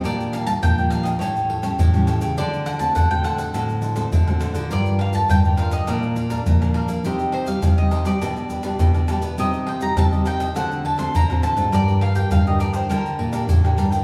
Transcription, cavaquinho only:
X:1
M:4/4
L:1/16
Q:1/4=103
K:Gm
V:1 name="Cavaquinho"
[DBdg]2 [DBdg]3 [Bdg] [DBdg] [Bdg] [GA^cg]2 [GAcg] [GAcg] z [Acg] [GAcg] [Acg] | [DAc^f]2 [DAcf]3 [Acf] [DAcf] [Acf] [DAcf]2 [DAcf] [DAcf] z [Acf] [DAcf] [Acf] | [FBdg]2 [FBdg]3 [Bdg] [FBdg] [Bdg] [DBdf]2 [DBdf] [DBdf] z [Bdf] [DBdf] [Bdf] | [EGce]2 [EGce]3 [Gce] [EGce] [Gce] [DG=Bd]2 [DGBd] [DGBd] z [GBd] [DGBd] [GBd] |
[EGce]2 [EGce]3 [Gce] [EGce] [Gce] [DAc^f]2 [DAcf] [DAcf] z [Acf] [DAcf] [Acf] | [DBdg]2 [DBdg]3 [Bdg] [DBdg] [Bdg] [DBdg]2 [DBdg] [DBdg] z [Bdg] [DBdg] [Bdg] |]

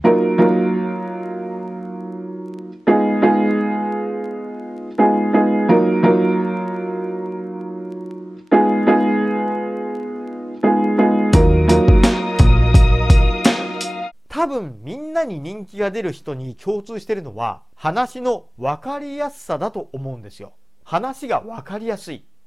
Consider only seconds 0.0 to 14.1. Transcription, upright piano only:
X:1
M:4/4
L:1/8
Q:"Swing 16ths" 1/4=85
K:Ebm
V:1 name="Upright piano"
[G,B,EFB] [G,B,EFB]6 z | [A,CEFA] [A,CEFA]4- [A,CEFA] [A,CEFA] [A,CEFA] | [G,B,EFB] [G,B,EFB]6 z | [A,CEFA] [A,CEFA]4- [A,CEFA] [A,CEFA] [A,CEFA] |
[G,B,EFB] [G,B,EFB]6 z |]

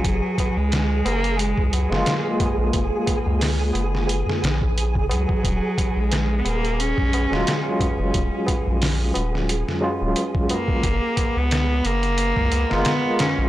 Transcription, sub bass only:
X:1
M:4/4
L:1/16
Q:"Swing 16ths" 1/4=89
K:Gb
V:1 name="Sub bass" clef=bass
G,,, z2 D,,3 G,,,3 D,,2 G,,, z3 B,,, | G,,, z2 D,,3 G,,,3 z B,,,3 G,,, D,, z | E,,, z2 B,,,3 E,,,3 B,,,2 E,,, z3 G,,, | E,,, z2 B,,,3 E,,,3 z2 E,,, z4 |
G,,, z2 D,,3 G,,,3 D,,2 G,,, z3 B,,, |]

